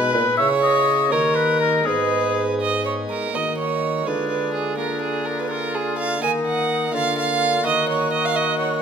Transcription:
Already playing: B2 G#3 B3 D#4 G#4 B4
0.14 A#2 B4
0.35 C#4 E4 G#4 C#5 E5
0.39 C#3
0.63 D#5
1.08 D#3 A#3 D#4 G4 A#4 C#5
1.12 D#3
1.35 B4
1.60 A#4
1.80 G#3 B3 D#4
1.85 G#2 G#4 B4
2.61 D#5
2.85 C#5
3.10 A#4
3.30 A#3 D#4 F#4
3.34 D#3 D#5
3.57 C#5
4.02 G#3 F4 G#4
4.06 D3 D4 B4
4.29 B4
4.54 G#4
4.74 A#3 F4 G#4
4.78 D4 A#4
5.01 G#4
5.26 A#4
5.39 B4
5.50 F4 A#4
5.74 G#4
5.98 F5
6.18 A#3 D#4 A#4
6.23 D#3 G#5
6.47 F#5
6.90 A#3 F4 A#4
6.94 D3 F4 F5
7.18 F5
7.60 A#3 F#4 A#4
7.64 D#3 F#4 D#5
7.89 C#5
8.13 D#5
8.25 F5
8.36 D#5
8.59 C#5

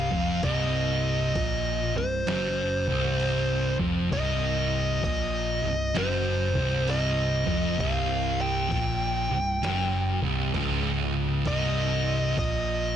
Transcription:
Already playing: C2 F5
0.12 F1 F2, kick
0.43 C1 C2 D#5, kick, crash
1.35 A#1 A#2, kick, crash
1.96 C1 C2 C5
2.27 F#1 F#2, snare, crash
2.88 C1 C2, kick
3.05 snare
3.20 crash
3.79 F1 F2, kick
4.12 C1 C2 D#5, kick, crash
5.04 A#1 A#2 D#5, kick, crash
5.64 C1 C2
5.95 F#1 F#2 C5, snare, crash
6.55 C1 C2, kick
6.88 D#5, crash
7.47 F1 F2, kick
7.79 C1 C2 F5, kick, crash
8.41 G5
8.71 A#1 A#2, kick, crash
9.31 C1 C2
9.63 F#1 F#2, snare, crash
10.22 C1 C2, kick
10.54 C#1 C#2, kick, crash
11.45 C1 C2 D#5, kick, crash
12.38 A#1 A#2 D#5, kick, crash

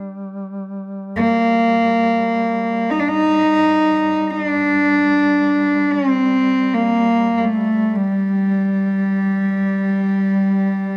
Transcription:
Already playing: G3
1.16 A#3
2.90 D#4
3.00 D4
3.08 D#4
4.31 D#4
4.43 D4
5.91 C#4
6.09 C4
6.74 A#3
7.37 A#3
7.44 A3
7.96 G3

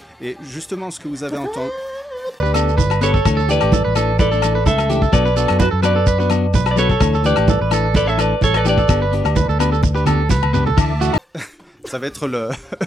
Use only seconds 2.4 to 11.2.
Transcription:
Already playing: D2 B4 D5
2.43 D4 G4 B4, shekere
2.54 B3 D4 G4 A4, cross-stick, closed hi-hat, muted conga, low agogo, shekere
2.69 shekere
2.78 G1 B4, kick, high conga, shekere
2.90 cross-stick, low agogo, shekere
3.01 B3 D4 G4 A4 B4 C#5, closed hi-hat, shekere
3.14 A4, kick, shekere
3.25 D2 E3 A3 D4 A4, kick, cross-stick, muted conga, low agogo, shekere
3.37 A4, shekere
3.48 E3 A3 D4 G4 A4 B4 D5, closed hi-hat, shekere
3.61 A1 A3 D4 G4 A4, cross-stick, low agogo
3.72 A4, kick, high conga, shekere
3.85 A1 B4
3.95 E3 A3 D4 A4, cross-stick, closed hi-hat, low agogo, shekere
4.19 A4 B4 D5, kick, muted conga, high conga, shekere
4.31 A3 D4 A4, shekere
4.42 E3 A3 D4 A4, cross-stick, closed hi-hat, muted conga, low agogo, shekere
4.55 B4
4.66 C#2 A4 E5, kick, high conga, shekere
4.78 cross-stick, low agogo, shekere
4.89 E3 A3 D4 G4 A4, closed hi-hat, shekere
5.02 A4, kick, shekere
5.12 B1 F#3 B3 D4 F#4 B4 D5, kick, cross-stick, muted conga, low agogo, shekere
5.26 B4, shekere
5.36 F#3 B3 D4 F#4 A4, closed hi-hat, shekere
5.48 F#2 B3 D4 F#4, cross-stick, low agogo
5.59 F#4 B4, kick, high conga, shekere
5.71 F#2 A4
5.82 F#3 B3 D4 F#4 B4 D5, cross-stick, closed hi-hat, low agogo, shekere
5.96 A4
6.07 B4, kick, muted conga, shekere
6.18 B3 D4 F#4 B4, shekere
6.29 F#3 B3 D4 F#4, muted clean electric guitar stroke, cross-stick, closed hi-hat, muted conga, low agogo, shekere
6.54 B1 B4, kick, high conga, shekere
6.66 cross-stick, low agogo, shekere
6.71 D5
6.76 F#3 B3 D4 F#4 A4 B4 C#5, closed hi-hat, shekere
6.90 A4, kick, shekere
7.00 D2 E3 A3 D4 A4, kick, cross-stick, muted conga, low agogo, shekere
7.14 A4, shekere
7.23 E3 A3 D4 G4 A4 B4 D5, closed hi-hat, shekere
7.36 A1 A3 D4 G4 A4, cross-stick, low agogo
7.48 A4, kick, high conga, shekere
7.61 A1 B4
7.71 E3 A3 D4 A4, cross-stick, closed hi-hat, muted conga, low agogo, shekere
7.94 A4 B4 D5, kick, muted conga, high conga, shekere
8.06 A3 D4 A4 C#5 E5, shekere
8.17 E3 A3 D4 A4 B4 D5, cross-stick, closed hi-hat, muted conga, low agogo, shekere
8.41 A1 A4 C#5, kick, high conga, shekere
8.54 B4 D5, cross-stick, low agogo, shekere
8.65 E3 A3 D4 G4 A4 B4, closed hi-hat, shekere
8.69 D5
8.78 A4, kick, shekere
8.88 G1 B3 D4 G4, kick, cross-stick, muted conga, low agogo, shekere
9.02 B4
9.12 B3 D4 G4, closed hi-hat
9.24 D2 D4 G4, cross-stick, low agogo
9.36 B4, kick, high conga, shekere
9.48 D2 A4, shekere
9.59 B3 D4 G4 B4, cross-stick, closed hi-hat, muted conga, low agogo, shekere
9.72 A4, shekere
9.83 muted clean electric guitar stroke, kick, muted conga, low conga, shekere
9.95 D4 G4 B4, shekere
10.05 B3 D4 G4 A4, cross-stick, closed hi-hat, muted conga, low conga, low agogo, shekere
10.29 C#2 B4, kick, snare, high conga, shekere
10.43 high tom, low agogo
10.53 B3 D4 G4 B4, mid tom, shekere
10.66 A4, floor tom
10.77 D2 E3 A3 D4 A4 E5 A5 D6, kick, cross-stick, crash, muted conga, low agogo, shekere
11.00 E3 A3 D4 F#4 A4, closed hi-hat, shekere
11.13 A1 D4 D#4 A4, cross-stick, low agogo

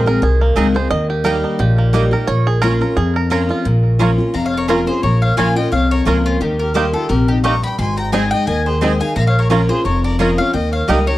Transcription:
Already playing: A#1 G#2 A#3 A#4
0.06 C4 G#4 A#4
0.22 C2 D#3 G#4
0.41 A#3
0.56 C#2 D#3 G#3 C4 D#4 G#4 D#5 A#5
0.74 C4 G#4 C5
0.90 D#2 D#3 D#5
1.10 G4
1.24 G3 A#3 D#4 G4 A#4 D#5 G5
1.44 D#4
1.59 A#1 A#2 G4
1.78 A#3
1.93 G3 A#3 D#4 G4 D#5 G5
2.11 D#4 G4 A#4
2.27 A#1 A#2 C#5
2.47 G#4
2.62 F3 A#3 C#4 F4 A#4 C#5 A#5
2.81 C#4 F4 A#4
2.97 F2 G#4
3.16 A#4
3.30 F3 A#3 C#4 F4 A#4 C#5 A#5
3.49 C#4 F4
3.65 A#1 A#2
3.99 F3 A#3 C#4 F4 C#5 A#5
4.18 C#4 F4
4.34 F1 F2 F5 A#5
4.46 C#5 F5
4.57 A#4 C#5
4.68 F3 A#3 C#4 F4 A#4 C#5 A#5
4.86 C#4 F4 G#4 C5
5.03 A#1 A#2 A#4 C#5
5.22 C#5 F5
5.37 A#1 F3 A#3 C#4 F4 C#5 F5 G#5 A#5
5.56 C#4 F4 D#5 G5
5.72 C2 F2 C#5 F5
5.90 A#4 C#5
6.05 C#2 F3 A#3 C#4 F4 A#4 C#5 A#5
6.25 C#4 F4
6.41 D#2 D#3 D#4 G4
6.59 G4 A#4
6.74 G3 A#3 D#4 G4 C5 D#5 G5
6.93 D#4 F4 G4 A4
7.09 A#1 C3 G4 A#4
7.28 D#4 G4
7.44 G2 A#3 D#4 G4 D#5 G5 A#5 C#6
7.63 G5 B5
7.79 G#1 G#2 G#5 C6
7.97 G5 A#5
8.12 G#3 C4 D#4 G#4 D#5 G#5
8.31 D#4 G#4 D#5 G5
8.47 D#2 D#3 D#5 G#5
8.66 G#4 C5
8.81 G#3 C4 D#4 G#4 C5 D#5 G#5
9.00 D#4 G#4 F5 G#5
9.16 A#1 A#2 F5 A#5
9.27 C#5 F5
9.39 A#4 C#5
9.50 F3 A#3 C#4 F4 A#4 C#5 A#5
9.69 C#4 F4 G#4 C5
9.85 F1 F2 A#4 C#5
10.04 A#4 D5
10.19 F3 A#3 C#4 F4 A#4 C#5 D#5 A#5
10.38 C#4 F4 C#5 F5
10.53 D#2 D#3 D#5 G5
10.73 C#5 F5
10.88 C#2 G3 A#3 D#4 G4 A#4 D#5 G5
11.06 D#4 G4 A#4 C#5

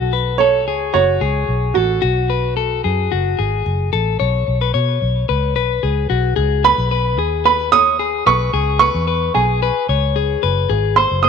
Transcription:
Already playing: B1 F#4
0.13 B4
0.38 A4 C#5
0.67 C#2 G#4
0.94 F#1 F#4 C#5
1.21 C#2 G#4
1.48 B1
1.74 A1 F#4 A4
2.02 B1 F#4
2.30 B4
2.57 A4
2.84 F#2 G#4
3.12 F#1 F#4
3.39 G#1 G#4
3.66 F#1
3.93 A1 A4
4.20 B1 C#5
4.48 B1
4.61 B4
4.74 B2 C#5
5.02 B1
5.29 C#2 B4
5.56 B1 B4
5.83 C#2 G#4
6.10 B1 F#4
6.36 C#2 G#4
6.64 B4 B5
6.78 B1
6.91 B4
7.18 D#2 G#4
7.45 B4 B5
7.72 C#5 D#6
7.99 G#4
8.26 B1 B4 C#6
8.54 C#2 G#4
8.79 B4 C#6
8.95 E2
9.07 B4
9.34 B1 G#4 G#5
9.63 B4
9.89 C#2 C#5
10.16 G#4
10.43 F#1 B4
10.70 G#1 G#4
10.96 C5 C6
11.11 F#1
11.23 C5 D#6

